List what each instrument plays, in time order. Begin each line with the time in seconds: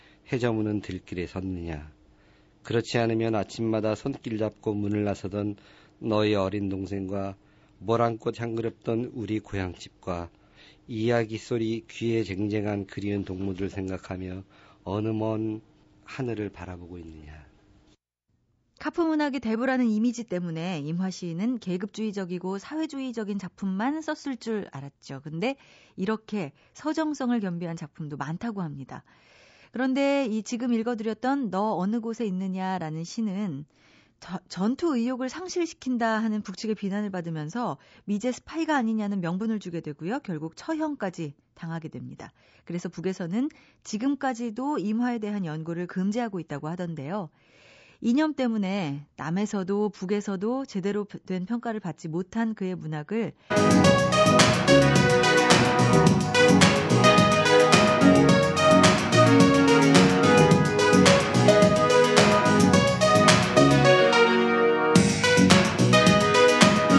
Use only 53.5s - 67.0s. Already playing: analog synth pad D#3 B3 G#4, analog polysynth B3 D#4 G#4 B4, digital synth lead D#5
53.56 fm bass G#1, open hi-hat, tambourine, shaker
53.70 fm bass F#1, closed hi-hat, tambourine, shaker
53.84 fm bass B1, analog synth pad D#3 B3 F#4, digital synth lead C#5, kick, closed hi-hat, shaker
53.98 closed hi-hat, tambourine, shaker
54.12 digital synth lead D#5, open hi-hat, tambourine, shaker
54.26 fm bass G#1, closed hi-hat, shaker
54.40 fm bass B1, kick, snare, clap, closed hi-hat, tambourine, shaker
54.54 closed hi-hat, shaker
54.67 fm bass C#2, digital synth lead C#5, open hi-hat, tambourine, shaker
54.81 analog polysynth B3 D#4 F#4 B4, closed hi-hat, shaker
54.95 fm bass B1, digital synth lead B4, kick, closed hi-hat, tambourine, shaker
55.09 analog polysynth B3 D#4 F#4 B4, closed hi-hat, shaker
55.23 analog polysynth B3 D#4 F#4 G#4, digital synth lead B4, open hi-hat, tambourine, shaker
55.37 analog polysynth B3 D#4 F#4 B4, closed hi-hat, tambourine, shaker
55.51 fm bass B2, kick, snare, clap, closed hi-hat, tambourine, shaker
55.65 closed hi-hat, shaker
55.79 fm bass B1, open hi-hat, tambourine, shaker
55.93 fm bass D#2, closed hi-hat, tambourine, shaker
56.06 fm bass G#1, analog synth pad G#4, kick, closed hi-hat, shaker
56.21 closed hi-hat, tambourine, shaker
56.34 digital synth lead B4, open hi-hat, tambourine, shaker
56.48 fm bass F#1, closed hi-hat, shaker
56.62 fm bass G#1, digital synth lead C#5, kick, snare, clap, closed hi-hat, tambourine, shaker
56.76 closed hi-hat, shaker
56.90 fm bass B1, open hi-hat, tambourine, shaker
57.04 analog polysynth B3 D#4 G#4 B4, digital synth lead D#5, closed hi-hat, shaker
57.18 fm bass G#1, digital synth lead D#5, kick, closed hi-hat, tambourine, shaker
57.32 analog polysynth B3 D#4 G#4 B4, closed hi-hat, tambourine, shaker
57.45 analog polysynth B3 D#4 G#4 B4, digital synth lead B4, open hi-hat, tambourine, shaker
57.59 analog polysynth B3 D#4 G#4 B4, closed hi-hat, shaker
57.73 fm bass G#2, digital synth lead D#5, kick, snare, clap, closed hi-hat, tambourine, shaker
57.87 closed hi-hat, shaker
58.01 fm bass F#1, analog synth pad A#3 F#4, analog polysynth C#4 D#4 F#4 A#4, open hi-hat, tambourine, shaker
58.15 fm bass C#2, closed hi-hat, shaker
58.29 fm bass F#1, digital synth lead C#5, kick, closed hi-hat, shaker
58.43 closed hi-hat, tambourine, shaker
58.57 digital synth lead D#5, open hi-hat, tambourine, shaker
58.71 fm bass F#1, closed hi-hat, shaker
58.84 fm bass G#1, kick, snare, clap, closed hi-hat, tambourine, shaker
58.98 closed hi-hat, shaker
59.12 fm bass A#1, digital synth lead D#5, open hi-hat, tambourine, shaker
59.26 analog polysynth C#4 D#4 F#4 A#4, closed hi-hat, shaker
59.40 fm bass F#1, digital synth lead C#5, kick, closed hi-hat, tambourine, shaker
59.54 analog polysynth C#4 D#4 F#4 A#4, closed hi-hat, shaker
59.68 analog polysynth C#4 D#4 F#4 G#4, digital synth lead A#4, open hi-hat, tambourine, shaker
59.81 analog polysynth C#4 D#4 F#4 A#4, closed hi-hat, tambourine, shaker
59.95 fm bass F#2, kick, snare, clap, closed hi-hat, tambourine, shaker
60.10 closed hi-hat, shaker
60.23 fm bass G#1, analog polysynth B3 D#4 G#4 B4, analog synth pad B3 G#4, open hi-hat, tambourine, shaker
60.37 fm bass D#2, closed hi-hat, tambourine, shaker
60.51 fm bass G#1, kick, closed hi-hat, shaker
60.65 closed hi-hat, tambourine, shaker
60.79 digital synth lead B4, open hi-hat, tambourine, shaker
60.93 fm bass F#1, closed hi-hat, shaker
61.07 fm bass G#1, digital synth lead C#5, kick, snare, clap, closed hi-hat, tambourine, shaker
61.20 closed hi-hat, shaker
61.34 fm bass B1, open hi-hat, tambourine, shaker
61.48 analog polysynth B3 D#4 G#4 B4, digital synth lead D#5, closed hi-hat, shaker
61.62 fm bass G#1, digital synth lead D#5, kick, closed hi-hat, tambourine, shaker
61.76 analog polysynth B3 D#4 G#4 B4, closed hi-hat, shaker
61.90 analog polysynth B3 D#4 G#4 B4, digital synth lead B4, open hi-hat, tambourine, shaker
62.04 analog polysynth B3 D#4 G#4 B4, closed hi-hat, shaker
62.18 fm bass G#2, digital synth lead D#5, kick, snare, clap, closed hi-hat, tambourine, shaker
62.32 closed hi-hat, shaker
62.45 fm bass G#1, open hi-hat, tambourine, shaker
62.59 fm bass F#1, closed hi-hat, tambourine, shaker
62.73 fm bass B1, analog synth pad B3 F#4, digital synth lead C#5, kick, closed hi-hat, shaker
62.87 closed hi-hat, tambourine, shaker
63.01 digital synth lead D#5, open hi-hat, tambourine, shaker
63.15 fm bass G#1, closed hi-hat, shaker
63.29 fm bass B1, kick, snare, clap, closed hi-hat, tambourine, shaker
63.43 closed hi-hat, shaker
63.57 fm bass C#2, digital synth lead D#5, open hi-hat, tambourine, shaker
63.70 analog polysynth B3 D#4 F#4 B4, closed hi-hat, tambourine, shaker
63.85 analog synth pad A#3, digital synth lead C#5
63.98 analog polysynth A#3 D#4 F#4 A#4
64.12 analog polysynth A#3 D#4 F#4 A#4, digital synth lead A#4
64.26 analog polysynth A#3 D#4 F#4 A#4
64.96 fm bass G#1, kick, closed hi-hat, crash, shaker
65.10 closed hi-hat, tambourine, shaker
65.23 digital synth lead B4, open hi-hat, tambourine, shaker
65.37 fm bass F#1, closed hi-hat, shaker
65.51 fm bass G#1, digital synth lead C#5, kick, snare, clap, closed hi-hat, tambourine, shaker
65.65 closed hi-hat, shaker
65.79 fm bass B1, open hi-hat, tambourine, shaker
65.93 analog polysynth B3 D#4 G#4 B4, digital synth lead D#5, closed hi-hat, shaker
66.06 fm bass G#1, digital synth lead D#5, kick, closed hi-hat, tambourine, shaker
66.20 analog polysynth B3 D#4 G#4 B4, closed hi-hat, tambourine, shaker
66.34 analog polysynth B3 D#4 G#4 B4, digital synth lead B4, open hi-hat, tambourine, shaker
66.48 analog polysynth B3 D#4 G#4 B4, closed hi-hat, tambourine, shaker
66.62 fm bass G#2, digital synth lead D#5, kick, snare, clap, closed hi-hat, tambourine, shaker
66.76 closed hi-hat, shaker
66.90 fm bass F#1, analog polysynth C#4 D#4 F#4 A#4, open hi-hat, tambourine, shaker